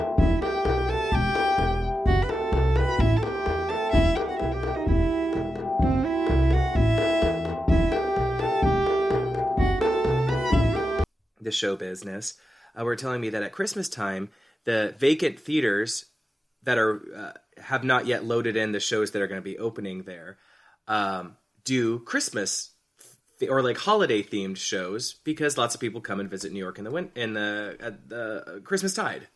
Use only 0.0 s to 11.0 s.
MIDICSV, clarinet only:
0, 0, Header, 1, 2, 480
1, 0, Start_track
1, 0, Key_signature, 1, "minor"
1, 0, Tempo, 470219
1, 178, Time_signature, 2, 2, 24, 8
1, 11268, End_track
2, 0, Start_track
2, 0, Title_t, "Clarinet"
2, 0, Program_c, 0, 71
2, 181, Note_on_c, 0, 64, 85
2, 402, Note_off_c, 0, 64, 0
2, 422, Note_on_c, 0, 67, 70
2, 909, Note_on_c, 0, 69, 76
2, 924, Note_off_c, 0, 67, 0
2, 1149, Note_on_c, 0, 67, 100
2, 1164, Note_off_c, 0, 69, 0
2, 1861, Note_off_c, 0, 67, 0
2, 2113, Note_on_c, 0, 66, 98
2, 2283, Note_on_c, 0, 71, 57
2, 2298, Note_off_c, 0, 66, 0
2, 2357, Note_on_c, 0, 69, 87
2, 2372, Note_off_c, 0, 71, 0
2, 2832, Note_on_c, 0, 71, 80
2, 2847, Note_off_c, 0, 69, 0
2, 3069, Note_on_c, 0, 64, 95
2, 3084, Note_off_c, 0, 71, 0
2, 3254, Note_on_c, 0, 69, 59
2, 3269, Note_off_c, 0, 64, 0
2, 3306, Note_on_c, 0, 67, 88
2, 3321, Note_off_c, 0, 69, 0
2, 3794, Note_on_c, 0, 69, 75
2, 3810, Note_off_c, 0, 67, 0
2, 4010, Note_off_c, 0, 69, 0
2, 4016, Note_on_c, 0, 64, 95
2, 4258, Note_on_c, 0, 67, 76
2, 4273, Note_off_c, 0, 64, 0
2, 4383, Note_off_c, 0, 67, 0
2, 4389, Note_on_c, 0, 66, 58
2, 4487, Note_off_c, 0, 66, 0
2, 4493, Note_on_c, 0, 64, 62
2, 4633, Note_on_c, 0, 67, 63
2, 4648, Note_off_c, 0, 64, 0
2, 4870, Note_on_c, 0, 63, 65
2, 4885, Note_off_c, 0, 67, 0
2, 4977, Note_off_c, 0, 63, 0
2, 4982, Note_on_c, 0, 64, 85
2, 5657, Note_off_c, 0, 64, 0
2, 5947, Note_on_c, 0, 60, 95
2, 6168, Note_on_c, 0, 64, 82
2, 6184, Note_off_c, 0, 60, 0
2, 6678, Note_on_c, 0, 66, 70
2, 6694, Note_off_c, 0, 64, 0
2, 6840, Note_off_c, 0, 66, 0
2, 6840, Note_on_c, 0, 66, 66
2, 6911, Note_on_c, 0, 64, 86
2, 6926, Note_off_c, 0, 66, 0
2, 7622, Note_off_c, 0, 64, 0
2, 7869, Note_on_c, 0, 64, 84
2, 8117, Note_on_c, 0, 67, 71
2, 8132, Note_off_c, 0, 64, 0
2, 8608, Note_on_c, 0, 69, 62
2, 8624, Note_off_c, 0, 67, 0
2, 8823, Note_off_c, 0, 69, 0
2, 8829, Note_on_c, 0, 67, 90
2, 9501, Note_off_c, 0, 67, 0
2, 9788, Note_on_c, 0, 66, 90
2, 10003, Note_off_c, 0, 66, 0
2, 10009, Note_on_c, 0, 69, 86
2, 10492, Note_on_c, 0, 71, 74
2, 10507, Note_off_c, 0, 69, 0
2, 10713, Note_on_c, 0, 64, 89
2, 10728, Note_off_c, 0, 71, 0
2, 10956, Note_on_c, 0, 67, 92
2, 10972, Note_off_c, 0, 64, 0
2, 11268, Note_off_c, 0, 67, 0
2, 11268, End_track
0, 0, End_of_file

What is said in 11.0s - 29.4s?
the show business, uh, were telling me that at Christmas time, the vacant theaters that are uh, have not yet loaded in the shows that are going to be opening there um, do Christmas or like holiday themed shows because lots of people come and visit New York in the win- in the at the Christmas tide.